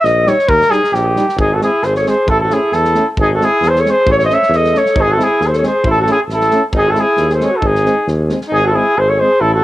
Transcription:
0.03 A#1 D#5, snare
0.25 G3 D#4 C#5, snare
0.39 snare
0.48 D#2 A#4, kick
0.61 snare
0.69 G3 D#4 G#4, snare
0.84 snare
0.92 A#1 G4, snare
1.16 G3 D#4, snare
1.29 snare
1.36 G#1 D#4, kick
1.40 G#4
1.53 F#4 A4
1.60 G#3 C4 E4 G#4, snare
1.82 G#1 C5, snare
1.86 G#4
1.95 A4 C#5, snare
2.05 G#3 C4 G#4 C5, snare
2.26 A1 E4 A4, kick
2.41 F#4 A4
2.49 A3 C#4 E4 G#4, snare
2.72 E2 E4 A4, snare
2.84 snare
2.94 A3 C#4, snare
3.17 G#1 G#4, kick
3.22 D#4
3.34 F#4 A4
3.39 G#3 C4, snare
3.44 E4 G#4
3.61 E2 G#4, snare
3.68 C5
3.75 snare
3.79 A4 C#5
3.85 G#3 C4, snare
3.89 G#4 C5
4.05 A1 G#4, kick
4.10 A4 C#5
4.18 A4 C#5, snare
4.23 C5 D#5
4.28 A3 C#4, snare
4.33 C#5 E5
4.42 snare
4.49 E2, snare
4.56 A4 D#5
4.64 snare
4.73 A3 C#4 A4, snare
4.78 C#5
4.86 snare
4.95 G#1 D#4, kick
5.01 G#4
5.08 F#4 A4
5.17 G#3 C4 E4, snare
5.23 G#4
5.40 D#2 G#4, snare
5.47 C5
5.52 A4, snare
5.57 C4 C#5
5.62 G#3 G#4 C5, snare
5.83 A1 E4, kick
5.91 A4
5.99 F#4 A4
6.05 A3 C#4 E4, snare
6.12 G#4
6.27 A1, snare
6.31 E4 A4
6.41 snare
6.50 A3 C#4, snare
6.72 G#1 D#4, kick
6.78 G#4
6.88 F#4 A4
6.94 G#3 C4 E4, snare
7.00 G#4
7.16 D#2, snare
7.30 G#4 C5, snare
7.38 G#3 C4 A4, snare
7.44 C#5
7.50 F#4
7.57 A4
7.61 G#1 D#4, kick
7.67 G#4
7.75 snare
7.85 G#3 C4, snare
8.07 D#2, snare
8.29 G#3 C4, snare
8.41 snare
8.48 G#1 D#4
8.54 G#4
8.62 F#4
8.66 A4
8.72 G#3 C4 E4 G#4
8.96 G#1 G#4 C5
9.09 A4 C#5
9.18 G#3 C4 G#4 C5
9.40 A1 E4 A4
9.54 F#4 A4

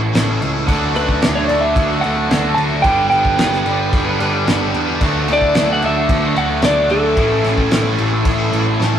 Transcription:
Already playing: A1 A2 E3 A3 C#4 E4 A4 C#5
0.01 muted overdriven electric guitar stroke
0.13 A1 A2 A3 C#4 E4 A4, snare, crash
0.41 C#2 A3 C#4 E4 A4, crash
0.54 C#4 E4 A4
0.67 D2 D3 F#3 A3 D4 F#4 A4 F#5, kick, crash
0.94 D2 D3 C#4 D4 F#4 A4 B4, crash
1.09 kick
1.21 D2 D3 D4 F#4 A4, snare, crash
1.35 D4 C#5
1.47 D2 D3 D4 E4 F#4 D5, crash
1.52 A4
1.61 F#4 E5, muted overdriven electric guitar stroke
1.76 D2, kick, crash
1.88 D4 F#4 A4
2.01 D2 D3 A3 D4 F#4 A4 F#5, crash
2.05 A4
2.16 muted overdriven electric guitar stroke
2.29 D2 D3 A3 D4 F#4 A4, snare, crash
2.54 D2 D3 D4 B4 A5, crash
2.59 F#4 A4
2.71 D4 F#4 A4
2.82 G1 G2 D3 G3 D4 G4 B4 D5 G5, kick, crash
2.86 B3 D4 B4
3.10 G1 G3 D4 B4 G5, crash
3.14 B3 B4
3.25 kick
3.38 G1 G3 B3 D4 B4, snare, crash
3.53 snare
3.64 G1 G3 B3 D4 B4, crash
3.79 muted overdriven electric guitar stroke
3.93 G1, kick, crash
4.05 B3 D4 B4
4.18 G1 G2 D3 G3 B3 D4 B4, crash
4.33 muted overdriven electric guitar stroke
4.46 G1 G2 D3 G3 B3 D4 B4, snare, crash
4.50 G3
4.72 E2 G3 B3 D4 B4, crash
4.86 B3 D4 B4
4.99 D2 D3 F#3 A3 D4 F#4 A4 D5, kick, crash
5.04 D4 A4
5.28 D2 D3 D4 E4 F#4 A4, crash
5.33 D5
5.42 kick
5.54 D2 D3 D4 F#4 A4, snare, crash
5.70 A4 F#5
5.82 D2 D3 D4 F#4 A4, crash
5.86 E5
5.96 muted overdriven electric guitar stroke
6.09 D2, kick, crash
6.23 D4 F#4 A4
6.36 D2 D3 A3 D4 F#4 A4 F#5, crash
6.49 muted overdriven electric guitar stroke
6.61 D2 D3 A3 D4 F#4 A4 D5, snare, crash
6.66 D4
6.89 D2 D3 A3 D4 F#4 A4, crash
7.02 D4 F#4 A4
7.16 A1 A2 E3 A3 C#4 E4 A4 C#5, kick, crash
7.43 A1 A3 C#4 E4 A4, snare, crash
7.58 kick
7.71 A1 A2 A3 C#4 E4 A4, snare, crash
7.98 A1 A3 C#4 E4 A4, crash
8.12 muted overdriven electric guitar stroke
8.25 A1, kick, crash
8.38 C#4 E4 A4
8.52 A1 A2 E3 A3 C#4 E4 A4, crash
8.66 muted overdriven electric guitar stroke
8.79 A1 A2 E3 A3 C#4 E4 A4, snare

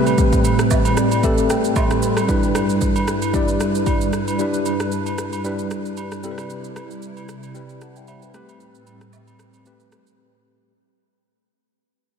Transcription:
Already playing: A2 G3 A3 C4 G4 B4
0.00 C4
0.07 high agogo, shaker
0.18 kick, shaker
0.33 kick, shaker
0.44 high agogo, shaker
0.59 cross-stick, shaker
0.71 kick, low woodblock, shaker
0.85 high agogo, shaker
0.97 D5, cross-stick, shaker
1.11 high agogo, shaker
1.23 A3 C4 G4 A4 E5, kick, shaker
1.38 shaker
1.50 G5, cross-stick, shaker
1.64 shaker
1.76 C6, kick, high agogo, low woodblock, shaker
1.91 cross-stick, shaker
2.02 B5, shaker
2.17 cross-stick, high agogo, shaker
2.28 G2 G3 D4 E4 B4, kick, shaker
2.43 shaker
2.55 cross-stick, high agogo, shaker
2.69 shaker
2.81 kick, shaker
2.96 high agogo, shaker
3.08 cross-stick, shaker
3.22 high agogo, shaker
3.33 G3 D4 E4 D5, kick, shaker
3.48 shaker
3.60 cross-stick, shaker
3.75 shaker
3.86 kick, high agogo, shaker
4.01 shaker
4.13 cross-stick, shaker
4.28 high agogo, shaker
4.39 G3 D4 E4 B4, shaker
4.54 shaker
4.66 high agogo, shaker
4.80 cross-stick, shaker
4.92 shaker
5.06 high agogo, shaker
5.18 cross-stick, shaker
5.33 high agogo, shaker
5.44 G3 D4 E4 B4, shaker
5.59 shaker
5.71 cross-stick, shaker
5.85 shaker
5.97 high agogo, shaker
6.12 cross-stick, shaker
6.23 C3 G3 C4 E4 A4, shaker
6.31 B4
6.38 cross-stick, high agogo, shaker
6.50 shaker
6.64 shaker
6.76 cross-stick, high agogo, shaker
6.91 shaker
7.02 shaker
7.17 high agogo, shaker
7.29 cross-stick, shaker
7.43 high agogo, shaker
7.55 G3 C4 E4 B4, shaker
7.69 shaker
7.81 F#5 A5, cross-stick, shaker
7.96 E5 G5, shaker
8.07 C5 E5, high agogo, shaker
8.22 G4 B4, shaker
8.34 A2 G3 A3 C4 G4 B4, cross-stick, shaker
8.49 high agogo, shaker
8.60 shaker
8.75 shaker
8.87 high agogo, shaker
9.01 cross-stick, shaker
9.13 low woodblock, shaker
9.27 high agogo, shaker
9.39 cross-stick, shaker
9.54 high agogo, shaker
9.65 A3 C4 G4 B4, shaker
9.80 shaker
9.92 cross-stick, shaker
10.07 shaker

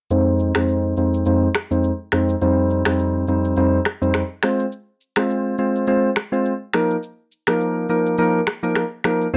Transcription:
0.11 F2 G#3 C4 D#4 C5, shaker
0.39 shaker
0.55 F2 G#3 C4 D#4 C5, finger snap, cross-stick, shaker
0.69 shaker
0.97 F2 G#3 C4 D#4 C5, shaker
1.14 shaker
1.26 F2 G#3 C4 D#4 C5, shaker
1.55 finger snap, cross-stick, shaker
1.71 F2 G#3 C4 D#4 C5, shaker
1.84 shaker
2.12 F2 G#3 C4 D#4 C5, finger snap, cross-stick, shaker
2.29 shaker
2.41 F2 G3 C4 D#4 C5, shaker
2.70 shaker
2.85 F2 G3 C4 D#4 C5, finger snap, cross-stick, shaker
2.99 shaker
3.27 F2 G3 C4 D#4 C5, shaker
3.45 shaker
3.56 F2 G3 C4 D#4 C5, shaker
3.85 finger snap, cross-stick, shaker
4.02 F2 G3 C4 D#4 C5, shaker
4.14 finger snap, cross-stick, shaker
4.43 G#3 C4 F4 C5, finger snap, cross-stick, shaker
4.60 shaker
4.72 shaker
5.01 shaker
5.16 G#3 C4 F4 C5, finger snap, cross-stick, shaker
5.30 shaker
5.58 G#3 C4 F4 C5, shaker
5.76 shaker
5.87 G#3 C4 F4 C5, shaker
6.16 finger snap, cross-stick, shaker
6.32 G#3 C4 F4 C5, shaker
6.46 shaker
6.74 F3 A#3 D#4 A#4, finger snap, cross-stick, shaker
6.91 shaker
7.03 shaker
7.32 shaker
7.47 F3 A#3 D#4 A#4, finger snap, cross-stick, shaker
7.61 shaker
7.89 F3 A#3 D#4 A#4, shaker
8.06 shaker
8.18 F3 A#3 D#4 A#4, shaker
8.47 finger snap, cross-stick, shaker
8.63 F3 A#3 D#4 A#4, shaker
8.76 finger snap, cross-stick, shaker
9.04 F3 A#3 D#4 A#4, finger snap, cross-stick, shaker
9.21 shaker

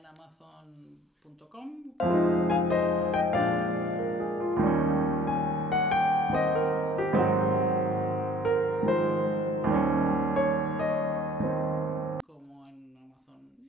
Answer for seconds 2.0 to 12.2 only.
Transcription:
Already playing: C5 F5
2.02 F2 F3
2.10 G#3 D#4
2.50 F5 G#5
2.70 C5 D#5
3.14 D#5 G5
3.33 A#2 F3 G#3 D5 F5
3.38 D4
3.99 A#4
4.20 G#4
4.40 F4
4.56 D#2 D#3
4.63 G3 C#4
5.27 G#5
5.72 F#5
5.91 G5
6.30 D#3 C4
6.34 D#5
6.55 A#4
6.98 G4
7.13 G#2 D#3 F#3 C4
7.19 F#4
8.45 A#4
8.83 D#3 F3 G#3
8.88 C5
9.64 D#2 D#3
9.71 G3 C#4
10.36 C#5
10.79 D#5
11.40 D#3 C4

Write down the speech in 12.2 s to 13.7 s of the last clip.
como en Amazon